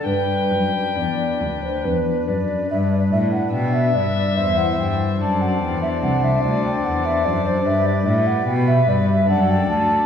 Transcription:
<<
  \new Staff \with { instrumentName = "Flute" } { \time 3/4 \key g \major \tempo 4 = 73 b'4 d''8. c''16 b'8 d''8 | e''16 d''16 e''16 fis''16 g''16 e''16 d''8 e''16 fis''16 g''8 | a''16 fis''16 g''16 e''16 fis''16 e''16 d''16 g''16 fis''16 e''16 d''16 c''16 | e''16 d''16 e''16 fis''16 g''16 e''16 d''16 e''16 fis''16 g''16 a''8 | }
  \new Staff \with { instrumentName = "Violin" } { \time 3/4 \key g \major g''2 r4 | r4 e''2 | d''2.~ | d''4 b'4 a'4 | }
  \new Staff \with { instrumentName = "Pipe organ" } { \time 3/4 \key g \major <d' b'>2. | <d' b'>2 <e' c''>4 | <d' a' c''>2. | <d' g' b'>2 <d' a' d''>4 | }
  \new Staff \with { instrumentName = "Pipe organ" } { \clef bass \time 3/4 \key g \major g,8 fis,8 e,8 d,8 e,8 fis,8 | g,8 a,8 b,8 g,8 e,8 g,8 | fis,8 e,8 c,8 d,8 e,8 fis,8 | g,8 a,8 b,8 g,8 fis,8 d,8 | }
  \new Staff \with { instrumentName = "Cello" } { \clef bass \time 3/4 \key g \major g,8 fis,8 e,8 d,8 e,8 fis,8 | g,8 a,8 b,8 g,8 e,8 g,8 | fis,8 e,8 c,8 d,8 e,8 fis,8 | g,8 a,8 b,8 g,8 fis,8 d,8 | }
>>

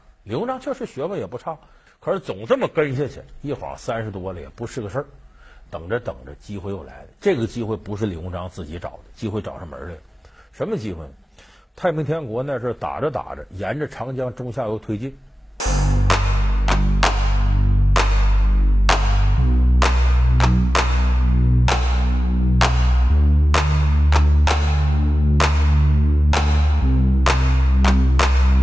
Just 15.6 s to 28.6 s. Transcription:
<<
  \new Staff \with { instrumentName = "Detuned saw bass" } { \clef bass \time 4/4 \key g \major \tempo 4 = 129 g,,1~ | g,,1 | b,,1~ | b,,1 |
d,1~ | d,1 | c,1 | }
  \new DrumStaff \with { instrumentName = "Drums" } \drummode { \time 4/4 r4 hc4 r16 hc8. hc4 | r4 hc4 r4 hc4 | r4 hc4 r16 hc8. hc4 | r4 hc4 r4 hc4 |
r4 hc4 r16 hc8. hc4 | r4 hc4 r4 hc4 | r4 hc4 r16 hc8. hc4 | }
>>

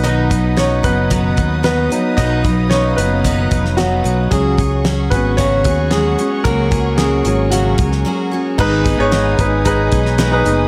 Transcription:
<<
  \new Staff \with { instrumentName = "String section" } { \time 4/4 \key b \lydian \tempo 4 = 112 << { <b' dis'' dis'''>1~ | <b' dis'' dis'''>1 | <gis' cis'' cis'''>1~ | <gis' cis'' cis'''>1 |
<b' dis'' dis'''>1 | } \\ { fis''2.~ fis''8 eis''8~ | eis''1 | fis''1~ | fis''1 |
gis''1 | } >> }
  \new Staff \with { instrumentName = "Grand piano" } { \time 4/4 \key b \lydian <dis' dis''>4 <cis' cis''>8 <b b'>4 r8 <b b'>4 | <dis' dis''>4 <cis' cis''>8 <b b'>4 r8 <fis fis'>4 | gis'4. <b b'>8 <cis' cis''>4 <gis gis'>4 | <ais ais'>4 <gis gis'>4 <fis fis'>4. r8 |
<dis' gis' b'>8 r16 <dis' gis' cis''>8 r16 <dis' gis' b'>8 <dis' gis' b'>4 r16 <dis' gis' b'>8 r16 | }
  \new Staff \with { instrumentName = "Grand piano" } { \clef bass \time 4/4 \key b \lydian <fis b dis'>2.~ <fis b dis'>8 <fis b dis'>8 | r1 | <fis gis cis'>8 r2. r8 | r4. <fis gis cis'>4. r4 |
gis,4. r2 r8 | }
  \new Staff \with { instrumentName = "Steel-string acoustic guitar" } { \time 4/4 \key b \lydian <b, dis fis b dis' b'>8 <fis b dis' b'>8 <fis b dis' b'>8 <fis b dis' b'>8 <b, dis fis b dis' b'>8 <fis b dis' b'>8 <fis b dis' b'>8 <fis b dis' b'>8 | <b, dis fis b dis' b'>8 <fis b dis' b'>8 <fis b dis' b'>8 <fis b dis' b'>8 <b, dis fis b dis' b'>8 <fis b dis' b'>8 <fis b dis' b'>8 <fis b dis' b'>8 | <cis fis cis' fis' gis'>8 <cis' fis' gis'>8 <fis cis' fis' gis'>8 <cis' fis' gis'>8 <cis fis cis' fis' gis'>8 <cis' fis' gis'>8 <fis cis' fis' gis'>8 <cis' fis' gis'>8 | <cis fis cis' fis' gis'>8 <cis' fis' gis'>8 <fis cis' fis' gis'>8 <cis' fis' gis'>8 <cis fis cis' fis' gis'>8 <cis' fis' gis'>8 <fis cis' fis' gis'>8 <cis' fis' gis'>8 |
<gis, dis gis b dis' gis'>8 <gis b dis' gis'>8 <gis, dis gis b dis' gis'>8 <gis b dis' gis'>8 <gis b dis' gis'>8 <gis b dis' gis'>8 <gis, dis gis b dis' gis'>8 <gis b dis' gis'>8 | }
  \new Staff \with { instrumentName = "Fingered electric bass" } { \clef bass \time 4/4 \key b \lydian b,,4. fis,,4 dis,4 r8 | b,,4. fis,,4 eis,,4 b,,8 | cis,4. gis,,4 dis,4 r8 | cis,4. gis,,4 cis,8 r4 |
gis,,8. gis,,8. gis,,4 b,,4 fis,,8 | }
  \new DrumStaff \with { instrumentName = "Drums" } \drummode { \time 4/4 hh8 <hh bd>8 <hh sn>8 <hh bd>8 <hh bd>8 <hh bd>8 <hh sn>8 hh8 | <hh bd>8 <hh bd>8 <hh sn>8 hh8 <hh bd>8 <hh bd>16 sn16 <hh sn>8 hh8 | <hh bd>8 <hh bd>8 <hh sn>8 <hh bd>8 <hh bd>8 <hh bd>8 <hh sn>8 hh8 | <hh bd>8 <hh bd>8 <hh sn>8 hh8 hh8 <hh bd>16 sn16 r4 |
<cymc bd>8 <hh bd>8 <hh sn>8 <hh bd>8 <hh bd>8 <hh bd>16 sn16 <hh sn>8 hh8 | }
>>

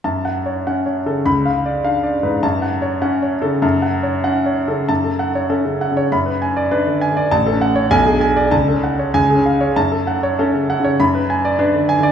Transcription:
<<
  \new Staff \with { instrumentName = "Grand piano" } { \time 2/4 \key fis \minor \tempo 4 = 99 << { a''8 r4. | b''8 r4. | a''8 r4. | r2 |
a''8 r4. | b''8 r4. | a''8 r8 gis''8 r8 | a''8 r8 gis''8 r8 |
a''8 r4. | b''8 r4. | } \\ { \tuplet 3/2 { r8 fis''8 cis''8 fis''8 cis''8 a'8 } | \tuplet 3/2 { r8 eis''8 d''8 eis''8 d''8 b'8 } | \tuplet 3/2 { r8 fis''8 cis''8 fis''8 cis''8 a'8 } | \tuplet 3/2 { a''8 fis''8 cis''8 fis''8 cis''8 a'8 } |
r16 a'16 fis''16 cis''16 a'16 cis16 fis''16 cis''16 | r16 b'16 gis''16 d''16 b'16 d16 gis''16 d''16 | r16 a'16 fis''16 cis''16 r16 gis'16 gis''16 d''16 | r16 a'16 fis''16 cis''16 r16 gis'16 eis''16 cis''16 |
r16 a'16 fis''16 cis''16 a'16 cis16 fis''16 cis''16 | r16 b'16 gis''16 d''16 b'16 d16 gis''16 d''16 | } >> }
  \new Staff \with { instrumentName = "Grand piano" } { \clef bass \time 2/4 \key fis \minor fis,4 \tuplet 3/2 { cis'4 cis8 } | cis,4 \tuplet 3/2 { d'4 gis,8 } | fis,4 \tuplet 3/2 { cis'4 cis8 } | fis,4 \tuplet 3/2 { cis'4 cis8 } |
fis,4 \tuplet 3/2 { cis'4 cis8 } | fis,4 \tuplet 3/2 { d'4 d8 } | \tuplet 3/2 { a,,8 cis'4 b,,8 d'4 } | \tuplet 3/2 { cis,8 cis'4 cis,8 cis'4 } |
fis,4 \tuplet 3/2 { cis'4 cis8 } | fis,4 \tuplet 3/2 { d'4 d8 } | }
>>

